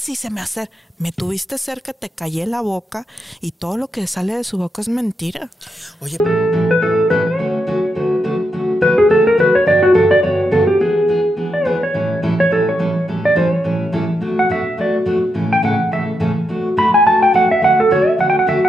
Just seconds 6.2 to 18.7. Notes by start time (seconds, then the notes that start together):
6.24 A2 E3 G3 C#4 E4 A4
6.52 A2 E3 G3 C#4 E4 A4
6.71 B4
6.81 A2 E3 G3 C#4 E4 A4
7.10 A2 E3 G3 C#4 E4 A4 B4
7.27 C#5
7.38 D3 F#3 A3 C#4 F#4
7.67 D3 F#3 A3 C#4 F#4
7.95 D3 F#3 A3 C#4 F#4
8.03 B4
8.24 D3 F#3 A3 C#4 F#4
8.52 D3 F#3 A3 C#4 F#4
8.81 D3 F#3 A3 C#4 F#4 B4
8.98 G#4
9.09 D3 F#3 A3 C#4 F#4 A4
9.27 A#4
9.38 D3 F#3 A3 C#4 F#4 B4
9.55 C#5
9.66 G2 D3 F#3 B3 D4 G4 D5
9.83 F#4
9.94 G2 D3 F#3 B3 D4 G4 A4
10.11 D5
10.23 G2 D3 F#3 B3 D4 G4 C#5
10.51 G2 D3 F#3 B3 D4 G4 A4
10.67 G4
10.80 E3 B3 D4 G#4
11.08 E3 B3 D4 G#4
11.37 E3 B3 D4 G#4
11.54 D5
11.65 E3 B3 D4 G#4 B4
11.83 C#5
11.94 A2 E3 G3 C#4 E4 A4
12.22 A2 E3 G3 C#4 E4 A4
12.40 C#5
12.50 A2 E3 G3 C#4 E4 A4
12.69 C#5
12.79 A2 E3 G3 C#4 E4 A4
13.08 A2 E3 G3 C#4 E4 A4
13.25 D5
13.35 A2 E3 G3 C#4 E4 A4 C5
13.53 C#5
13.64 A2 E3 G3 C#4 E4 A4
13.92 A2 E3 G3 C#4 E4 A4
14.21 B2 F#3 A3 D4 F#4
14.39 F#5
14.49 B2 F#3 A3 D4 F#4 E5
14.77 B2 F#3 A3 D4 F#4 D5
15.06 B2 F#3 A3 D4 F#4
15.34 A2 C#3 E3 A3 C#4 A4
15.53 G5
15.62 A2 C#3 E3 A3 C#4 A4 F#5
15.91 A2 C#3 E3 A3 C#4 A4 E5
16.20 A2 C#3 E3 A3 C#4 A4
16.49 B2 F#3 A3 D4 F#4
16.77 B2 F#3 A3 D4 F#4 B5
16.94 G#5
17.05 B2 F#3 A3 D4 F#4 A5
17.23 G5
17.33 B2 F#3 A3 D4 F#4 F#5
17.51 E5
17.61 D3 F#3 A3 C#4 F#4 F#5
17.80 A4
17.90 D3 F#3 A3 C#4 F#4 C#5
18.08 E5
18.18 D3 F#3 A3 C#4 F#4 F#5
18.30 G5
18.39 F#5
18.47 D3 F#3 A3 C#4 F#4 E5
18.65 F#5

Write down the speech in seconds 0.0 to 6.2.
si se me hace, me tuviste cerca, te callé la boca y todo lo que sale de su boca es mentira. Oye,